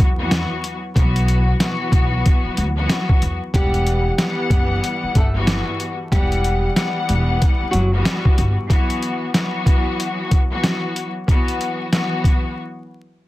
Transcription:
0.00 upright bass E2
0.18 string section E3 F#3 B3 F#4
0.31 snare, closed hi-hat
0.64 closed hi-hat
0.96 upright bass B1, string section E3 F#3 B3 F#4, kick, closed hi-hat
1.16 closed hi-hat
1.28 closed hi-hat
1.60 string section E3 F#3 B3 F#4, snare, closed hi-hat
1.92 upright bass B1, kick, closed hi-hat
2.26 kick, closed hi-hat
2.45 muted upright bass stroke
2.57 upright bass D2, closed hi-hat
2.76 string section E3 F#3 B3 F#4
2.89 snare, closed hi-hat
3.09 kick
3.22 upright bass E2, closed hi-hat
3.54 upright bass E1, string section E3 G3 B3 F#5, nylon-string guitar G3 G4, kick, closed hi-hat
3.74 closed hi-hat
3.87 closed hi-hat
4.18 string section E3 G3 B3 F#5, snare, closed hi-hat
4.50 upright bass F#1, kick, closed hi-hat
4.84 closed hi-hat
5.03 muted upright bass stroke
5.15 upright bass G1, nylon-string guitar A3 A4, kick, closed hi-hat
5.34 string section E3 G3 B3 F#4
5.47 snare, closed hi-hat
5.80 closed hi-hat
6.12 upright bass E1, string section E3 G3 B3 F#5, nylon-string guitar G3 G4, kick, closed hi-hat
6.32 closed hi-hat
6.44 closed hi-hat
6.75 string section E3 G3 B3 F#5, snare, closed hi-hat
7.09 upright bass E1, closed hi-hat
7.42 kick, closed hi-hat
7.61 muted upright bass stroke
7.71 upright bass F#1, nylon-string guitar F#3 F#4, closed hi-hat
7.92 string section E3 G3 B3 F#4
8.05 snare, closed hi-hat
8.25 kick
8.38 upright bass G1, closed hi-hat
8.69 string section E3 F#3 B3 F#4, kick, closed hi-hat
8.90 closed hi-hat
9.02 closed hi-hat
9.34 string section E3 F#3 B3 F#4, snare, closed hi-hat
9.66 kick, closed hi-hat
10.00 closed hi-hat
10.31 kick, closed hi-hat
10.50 string section E3 F#3 B3 F#4
10.64 snare, closed hi-hat
10.96 closed hi-hat
11.28 string section E3 F#3 B3 F#4, kick, closed hi-hat
11.48 closed hi-hat
11.61 closed hi-hat
11.92 string section E3 F#3 B3 F#4, snare, closed hi-hat
12.24 kick, closed hi-hat

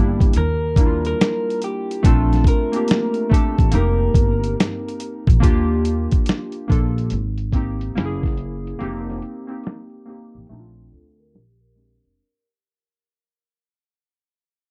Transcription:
Already playing: upright bass G1, synth keys G3 A#3 D4 E4, clean electric guitar G4
0.20 kick, closed hi-hat
0.33 upright bass D#2, closed hi-hat
0.37 clean electric guitar A#4
0.76 synth keys G3 A#3 D4, kick, closed hi-hat
0.80 synth keys E4
0.86 synth keys F4
1.05 clean electric guitar A#4, closed hi-hat
1.21 snare, closed hi-hat
1.50 closed hi-hat
1.62 clean electric guitar G4, closed hi-hat
1.91 closed hi-hat
2.03 upright bass A#1, synth keys A3 C4 D4 F4, clean electric guitar A4, kick, closed hi-hat
2.33 snare, closed hi-hat
2.44 clean electric guitar A#4, kick, closed hi-hat
2.72 synth keys A#3 C4 D4, closed hi-hat
2.76 synth keys G4
2.88 snare, closed hi-hat
3.14 closed hi-hat
3.29 synth keys A3 C4 D4 G4, clean electric guitar A4, kick
3.34 closed hi-hat
3.58 upright bass A1, kick, closed hi-hat
3.71 upright bass F1, synth keys A#3 C4 D#4 G4, clean electric guitar A#4, closed hi-hat
4.14 upright bass G1, kick, closed hi-hat
4.44 closed hi-hat
4.60 snare, closed hi-hat
4.88 closed hi-hat
5.00 closed hi-hat
5.27 upright bass A#1, kick, closed hi-hat
5.40 upright bass D#2, synth keys A#3 D4 F4 G4, kick, closed hi-hat
5.85 closed hi-hat
6.11 kick, closed hi-hat
6.26 snare, closed hi-hat
6.52 closed hi-hat
6.68 upright bass A#1, synth keys A#3 D4 F4 A4, kick
6.72 closed hi-hat
6.98 closed hi-hat
7.10 upright bass G#1, closed hi-hat
7.38 closed hi-hat
7.52 synth keys A#3 C4 D#4, kick, closed hi-hat
7.57 synth keys G4
7.81 closed hi-hat
7.95 upright bass F#1, synth keys A#3 C#4 E4 G4, snare, closed hi-hat
8.05 synth keys G#4
8.23 kick, snare, closed hi-hat
8.37 closed hi-hat
8.67 closed hi-hat
8.79 upright bass F1, synth keys A#3 C4 D#4 G4, closed hi-hat
9.10 snare
9.22 closed hi-hat
9.47 synth keys A#3 C4 D#4, closed hi-hat
9.51 synth keys G4
9.64 snare, closed hi-hat
9.90 closed hi-hat
10.06 synth keys A#3 C4 D#4 G4
10.10 closed hi-hat
10.35 upright bass A1, closed hi-hat
10.47 upright bass A#1, synth keys A3 C4, closed hi-hat
10.52 synth keys D4 D#4
10.59 synth keys F4
10.75 closed hi-hat
10.91 upright bass D2, vibraphone F4 A4, closed hi-hat
11.19 vibraphone A#4, closed hi-hat
11.33 upright bass A#1, vibraphone G4, snare
11.60 vibraphone G4 A#4
11.75 synth keys G#3 C4 D4
11.79 synth keys G4
12.03 upright bass F1, vibraphone A#4 D5

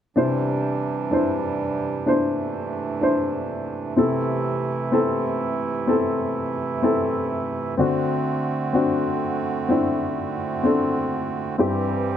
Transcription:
0.16 upright piano C3 D4 E4 C5, harmonium C3 E3 G3 D4
1.11 upright piano D4 E4 C5
2.06 harmonium A3, upright piano D4 E4 C5
3.01 upright piano D4 E4 C5
3.96 upright piano C3 C4 E4 A4, harmonium E3 A3 E4
4.92 upright piano C4 E4 A4
5.87 upright piano C4 E4 A4
6.82 upright piano C4 E4 A4
7.77 upright piano D3 C4 D4 F#4, harmonium D3 A3 C4 F#4
8.73 upright piano C4 D4 F#4
9.69 upright piano C4 D4 E4
10.63 upright piano C4 D4 A4
11.58 harmonium G2 E3 G3 C4 G4, upright piano G2 C4 E4 G4

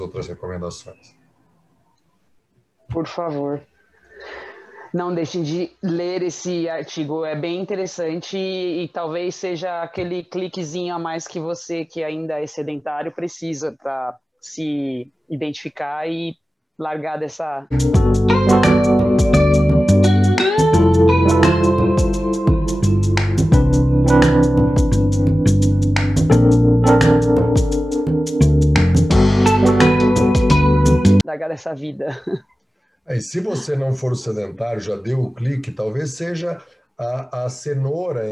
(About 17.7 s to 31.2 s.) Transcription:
Already playing: fingered electric bass C2, tine electric piano C4 D4 A4 A#4
17.80 shaker
17.94 fingered electric bass G1, tine electric piano G3 B3 F#4 A4, kick, shaker
18.14 shaker
18.30 clean electric guitar C5
18.47 tine electric piano G3 B3 F#4, shaker
18.53 tine electric piano A4
18.63 clean electric guitar D5, finger snap, high conga, shaker
18.84 shaker
18.99 low conga
19.19 kick, shaker
19.33 fingered electric bass D2, clean electric guitar D5, shaker
19.54 shaker
19.69 high conga
19.88 fingered electric bass G2, shaker
20.04 clean electric guitar F#4, shaker
20.24 shaker
20.38 clean electric guitar A4, finger snap
20.58 high conga, shaker
20.72 fingered electric bass F1, tine electric piano G3 E4 F4 A4, shaker
20.94 shaker
21.09 clean electric guitar B4
21.25 tine electric piano G3 E4 F4, shaker
21.31 tine electric piano A4
21.43 clean electric guitar C5, finger snap, high conga, shaker
21.64 shaker
21.78 low conga
21.97 kick, shaker
22.13 shaker
22.33 shaker
22.47 kick, high conga
22.68 shaker
22.82 fingered electric bass G1, shaker
23.03 shaker
23.17 finger snap
23.38 high conga, shaker
23.52 fingered electric bass C2, tine electric piano E3 C4 D4 B4, kick, shaker
23.73 shaker
24.04 tine electric piano E3 C4 D4, shaker
24.10 tine electric piano B4
24.22 finger snap, high conga, shaker
24.43 shaker
24.57 low conga
24.76 kick, shaker
24.91 fingered electric bass G1, shaker
25.12 shaker
25.27 high conga
25.46 fingered electric bass G1, shaker
25.62 shaker
25.82 shaker
25.96 finger snap
26.16 high conga, shaker
26.30 fingered electric bass A#1, tine electric piano C4 D4 A4 A#4, shaker
26.52 shaker
26.84 tine electric piano C4 D4 A4, shaker
26.89 tine electric piano A#4
27.01 finger snap, high conga, shaker
27.22 shaker
27.37 low conga
27.56 kick, shaker
27.72 shaker
27.91 shaker
28.07 high conga
28.27 shaker
28.41 fingered electric bass D2, shaker
28.62 shaker
28.76 fingered electric bass F1, finger snap
28.95 high conga, shaker
29.10 fingered electric bass G1, tine electric piano G3 B3 F#4 A4, kick, closed hi-hat, crash, shaker
29.46 clean electric guitar A4, shaker
29.63 tine electric piano G3 B3 F#4, shaker
29.68 tine electric piano A4
29.80 clean electric guitar B4, finger snap, closed hi-hat, high conga, shaker
30.00 closed hi-hat
30.16 low conga, shaker
30.35 kick, closed hi-hat, shaker
30.50 fingered electric bass D2, clean electric guitar B4, closed hi-hat, shaker
30.86 high conga, shaker
31.05 fingered electric bass G2, closed hi-hat, shaker

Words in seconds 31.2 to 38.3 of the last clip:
largar dessa vida. E se você não for sedentário, já deu o clique, talvez seja a, a cenoura,